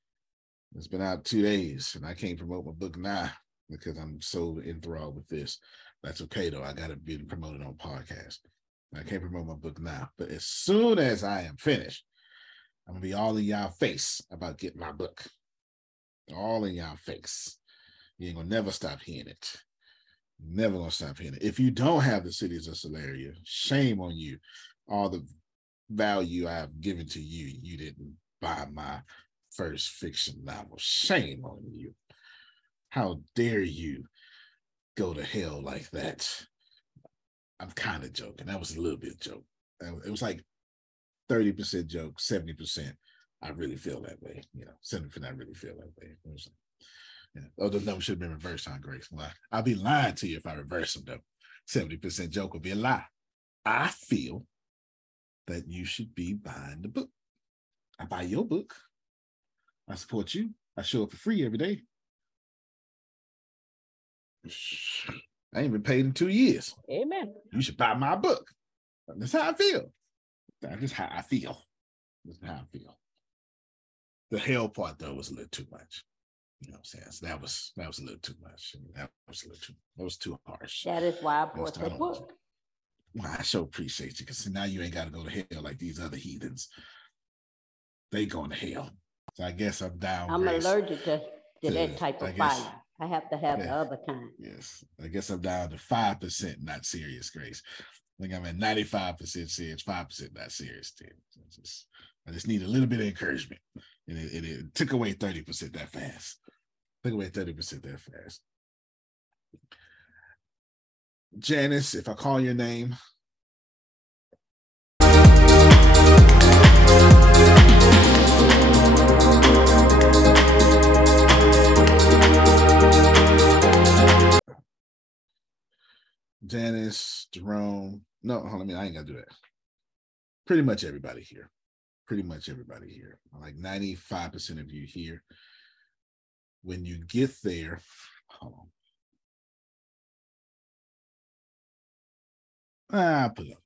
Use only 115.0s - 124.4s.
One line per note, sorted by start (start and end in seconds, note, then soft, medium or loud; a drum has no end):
115.00 115.10 D#2 loud
115.00 116.16 D#4 medium
115.00 115.11 D#4 medium
115.00 116.16 G4 medium
115.00 115.11 G4 medium
115.00 116.16 A#4 medium
115.00 115.11 A#4 medium
115.00 open hi-hat medium
115.00 tambourine medium
115.13 115.22 D#2 medium
115.13 115.22 D#4 medium
115.13 115.22 G4 medium
115.13 115.22 A#4 loud
115.13 closed hi-hat soft
115.13 tambourine soft
115.24 115.45 D#2 medium
115.24 115.43 D#4 loud
115.24 115.43 G4 medium
115.24 115.43 A#4 loud
115.24 kick loud
115.24 closed hi-hat medium
115.24 tambourine soft
115.36 closed hi-hat soft
115.48 115.69 D#2 loud
115.48 115.68 D#4 medium
115.48 115.68 G4 medium
115.48 115.68 A#4 loud
115.48 open hi-hat loud
115.48 tambourine medium
115.59 closed hi-hat soft
115.59 tambourine soft
115.71 115.92 D#2 loud
115.71 115.90 D#4 medium
115.71 115.90 A#4 loud
115.71 kick loud
115.71 clap loud
115.71 closed hi-hat medium
115.71 tambourine soft
115.83 closed hi-hat soft
115.94 116.04 D#2 loud
115.94 116.04 D#4 medium
115.94 116.04 G4 medium
115.94 116.04 A#4 medium
115.94 open hi-hat medium
115.94 tambourine medium
116.06 116.15 D#2 loud
116.06 116.16 D#4 loud
116.06 116.16 G4 medium
116.06 116.16 D#5 loud
116.06 closed hi-hat soft
116.06 tambourine soft
116.18 116.38 F2 loud
116.18 116.38 F4 medium
116.18 118.02 F4 medium
116.18 116.38 G#4 medium
116.18 118.02 G#4 medium
116.18 116.38 C5 loud
116.18 118.02 C5 medium
116.18 kick loud
116.18 closed hi-hat medium
116.18 tambourine soft
116.29 finger snap medium
116.29 closed hi-hat soft
116.41 116.62 F2 medium
116.41 116.61 F4 medium
116.41 116.61 G#4 medium
116.41 116.61 D5 medium
116.41 finger snap medium
116.41 open hi-hat loud
116.41 tambourine medium
116.52 finger snap medium
116.52 closed hi-hat soft
116.52 tambourine soft
116.64 116.85 F2 loud
116.64 116.85 F4 medium
116.64 kick loud
116.64 clap loud
116.64 closed hi-hat medium
116.64 tambourine soft
116.76 closed hi-hat soft
116.87 116.97 F2 loud
116.87 116.97 F4 medium
116.87 116.97 G#4 medium
116.87 116.97 C5 medium
116.87 open hi-hat medium
116.87 tambourine medium
116.99 117.08 F2 medium
116.99 117.08 F4 medium
116.99 117.08 G#4 medium
116.99 117.08 C5 loud
116.99 closed hi-hat soft
116.99 tambourine soft
117.11 117.31 F2 loud
117.11 117.29 F4 medium
117.11 117.29 G#4 medium
117.11 117.29 C5 loud
117.11 kick loud
117.11 closed hi-hat medium
117.11 tambourine soft
117.22 closed hi-hat soft
117.34 117.43 F2 medium
117.34 117.44 F4 medium
117.34 117.44 G#4 medium
117.34 117.44 D5 loud
117.34 open hi-hat loud
117.34 tambourine medium
117.45 117.55 F2 loud
117.45 117.55 F4 loud
117.45 117.55 G#4 medium
117.45 117.55 D#5 loud
117.45 closed hi-hat soft
117.45 tambourine soft
117.57 117.78 F2 loud
117.57 117.78 F4 medium
117.57 kick loud
117.57 snare medium
117.57 clap loud
117.57 closed hi-hat medium
117.57 tambourine soft
117.69 snare medium
117.69 closed hi-hat soft
117.80 118.01 F2 medium
117.80 118.01 F4 medium
117.80 118.01 G#4 medium
117.80 118.01 A#4 loud
117.80 open hi-hat medium
117.80 tambourine medium
117.92 snare medium
117.92 closed hi-hat soft
117.92 tambourine soft
118.03 119.87 C2 medium
118.03 118.35 C3 medium
118.03 118.36 A#3 medium
118.03 119.87 A#3 medium
118.03 118.36 C4 medium
118.03 119.87 C4 medium
118.03 119.87 D#4 medium
118.03 118.36 D#4 medium
118.03 119.87 G4 medium
118.03 118.36 G4 medium
118.03 119.88 A#4 medium
118.03 119.87 C5 medium
118.03 121.72 D#5 medium
118.03 121.72 C6 medium
118.03 closed hi-hat medium
118.03 tambourine soft
118.03 downlifter medium
118.15 finger snap medium
118.15 closed hi-hat soft
118.27 open hi-hat medium
118.27 tambourine medium
118.38 118.50 C3 medium
118.38 118.50 A#3 medium
118.38 118.50 C4 medium
118.38 118.50 D#4 medium
118.38 118.50 G4 loud
118.38 closed hi-hat soft
118.38 tambourine soft
118.50 clap loud
118.50 closed hi-hat medium
118.50 tambourine soft
118.62 closed hi-hat soft
118.73 118.84 C3 medium
118.73 118.85 A#3 medium
118.73 118.85 C4 medium
118.73 118.85 D#4 medium
118.73 118.85 G4 medium
118.73 open hi-hat medium
118.73 tambourine medium
118.85 closed hi-hat soft
118.85 tambourine soft
118.97 closed hi-hat medium
118.97 tambourine soft
119.08 119.40 C3 medium
119.08 119.40 A#3 medium
119.08 119.40 C4 medium
119.08 119.40 D#4 medium
119.08 119.41 G4 medium
119.08 closed hi-hat soft
119.20 open hi-hat medium
119.20 tambourine medium
119.32 closed hi-hat soft
119.32 tambourine soft
119.43 119.61 C3 medium
119.43 119.61 A#3 medium
119.43 119.61 C4 medium
119.43 119.62 D#4 medium
119.43 119.62 G4 medium
119.43 clap loud
119.43 closed hi-hat medium
119.43 tambourine soft
119.55 closed hi-hat soft
119.66 119.84 A#3 medium
119.66 119.85 C4 medium
119.66 119.85 D#4 medium
119.66 119.85 G4 medium
119.66 open hi-hat medium
119.66 tambourine medium
119.78 closed hi-hat soft
119.78 tambourine soft
119.89 121.73 C2 medium
119.89 120.21 C3 medium
119.89 120.22 G#3 medium
119.89 120.22 C4 medium
119.89 121.73 D#4 medium
119.89 120.22 D#4 medium
119.89 121.74 G#4 medium
119.89 121.73 G#4 medium
119.89 120.22 G#4 medium
119.89 121.73 C5 medium
119.89 closed hi-hat medium
119.89 tambourine soft
120.01 finger snap medium
120.01 closed hi-hat soft
120.13 open hi-hat loud
120.13 tambourine medium
120.24 120.36 C3 medium
120.24 120.36 G#3 medium
120.24 120.36 C4 medium
120.24 120.36 D#4 medium
120.24 120.36 G#4 medium
120.24 closed hi-hat soft
120.24 tambourine soft
120.36 clap loud
120.36 closed hi-hat medium
120.36 tambourine soft
120.48 closed hi-hat soft
120.59 120.70 C3 medium
120.59 120.71 G#3 medium
120.59 120.71 C4 medium
120.59 120.71 D#4 medium
120.59 120.71 G#4 medium
120.59 open hi-hat medium
120.59 tambourine medium
120.71 closed hi-hat soft
120.71 tambourine soft
120.83 closed hi-hat medium
120.83 tambourine soft
120.94 121.26 C3 medium
120.94 121.26 G#3 medium
120.94 121.26 C4 medium
120.94 121.27 D#4 medium
120.94 121.27 G#4 medium
120.94 closed hi-hat soft
121.06 open hi-hat loud
121.06 tambourine medium
121.18 closed hi-hat soft
121.18 tambourine soft
121.29 121.47 C3 medium
121.29 121.47 G#3 medium
121.29 121.47 C4 medium
121.29 121.48 D#4 medium
121.29 121.48 G#4 medium
121.29 clap loud
121.29 closed hi-hat medium
121.29 tambourine soft
121.41 closed hi-hat soft
121.52 121.70 G#3 medium
121.52 121.71 C4 medium
121.52 121.71 D#4 medium
121.52 121.71 G#4 medium
121.52 open hi-hat medium
121.52 tambourine medium
121.64 closed hi-hat soft
121.64 tambourine soft
121.75 123.59 D#2 medium
121.75 122.07 G3 medium
121.75 122.08 A#3 medium
121.75 123.59 D#4 medium
121.75 122.08 D#4 medium
121.75 123.59 G4 medium
121.75 122.08 G4 medium
121.75 123.60 A#4 medium
121.75 123.59 A#4 medium
121.75 123.60 G5 medium
121.75 123.60 D#6 medium
121.75 closed hi-hat medium
121.75 tambourine soft
121.87 finger snap medium
121.87 closed hi-hat soft
121.99 open hi-hat loud
121.99 tambourine medium
122.10 122.22 G3 medium
122.10 122.22 A#3 medium
122.10 122.22 D#4 medium
122.10 122.22 G4 loud
122.10 closed hi-hat soft
122.10 tambourine soft
122.22 clap loud
122.22 closed hi-hat medium
122.22 tambourine soft
122.34 closed hi-hat soft
122.45 122.57 G3 medium
122.45 122.57 A#3 medium
122.45 122.57 D#4 medium
122.45 122.57 G4 medium
122.45 open hi-hat medium
122.45 tambourine medium
122.57 closed hi-hat soft
122.57 tambourine soft
122.69 closed hi-hat medium
122.69 tambourine soft
122.80 123.12 G3 medium
122.80 123.12 A#3 medium
122.80 123.13 D#4 medium
122.80 123.13 G4 medium
122.80 closed hi-hat soft
122.92 open hi-hat medium
122.92 tambourine medium
123.04 closed hi-hat soft
123.04 tambourine soft
123.15 123.33 G3 medium
123.15 123.33 A#3 medium
123.15 123.34 D#4 medium
123.15 123.34 G4 medium
123.15 clap loud
123.15 closed hi-hat medium
123.15 tambourine soft
123.27 closed hi-hat soft
123.38 123.56 G3 medium
123.38 123.57 A#3 medium
123.38 123.57 D#4 medium
123.38 123.57 G4 medium
123.38 open hi-hat medium
123.38 tambourine medium
123.50 closed hi-hat soft
123.50 tambourine soft
123.61 124.39 F2 medium
123.61 123.94 G#3 medium
123.61 123.94 C4 medium
123.61 124.39 F4 medium
123.61 123.94 F4 medium
123.61 124.39 G#4 medium
123.61 123.94 G#4 medium
123.61 124.39 C5 medium
123.61 124.39 F5 medium
123.61 124.39 C6 medium
123.61 closed hi-hat medium
123.61 tambourine soft
123.73 finger snap medium
123.73 closed hi-hat soft
123.85 open hi-hat loud
123.85 tambourine medium
123.96 124.08 G#3 medium
123.96 124.08 C4 medium
123.96 124.08 F4 medium
123.96 124.08 G#4 loud
123.96 closed hi-hat soft
123.96 tambourine soft
124.08 clap loud
124.08 closed hi-hat medium
124.08 tambourine soft
124.20 closed hi-hat soft
124.31 124.39 G#3 medium
124.31 124.39 C4 medium
124.31 124.39 F4 medium
124.31 124.39 G#4 medium
124.31 open hi-hat medium
124.31 tambourine medium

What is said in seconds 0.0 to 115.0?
It's been out two days and I can't promote my book now because I'm so enthralled with this. That's okay though. I got to be promoted on podcast. I can't promote my book now, but as soon as I am finished, I'm gonna be all in y'all face about getting my book. All in y'all face. You ain't gonna never stop hearing it. Never gonna stop it. If you don't have the cities of Solaria, shame on you. All the value I've given to you, you didn't buy my first fiction novel. Shame on you. How dare you go to hell like that? I'm kind of joking. That was a little bit joke. Uh, it was like 30% joke, 70%. I really feel that way. You know, 70% I really feel that way. Yeah. Oh, the numbers should have been reversed, huh, Grace? I'll be lying to you if I reverse them, though. 70% joke will be a lie. I feel that you should be buying the book. I buy your book. I support you. I show up for free every day. I ain't been paid in two years. Amen. You should buy my book. That's how I feel. That's just how I feel. That's how I feel. The hell part though was a little too much. You know what I'm saying? So that was that was a little too much. That was a little too that was too harsh. That is why I bought the book. Well, I so appreciate you because now you ain't got to go to hell like these other heathens. They going to hell. So I guess I'm down. I'm allergic to, to, to, that type of guess, fire. I have to have yeah, the other kind. Yes. I guess I'm down to 5% not serious, Grace. I think I'm at 95% serious, 5% not serious. Just, I just need a little bit of encouragement. And it, it, it took away 30% that fast. Took away 30% that fast. Janice, if I call your name,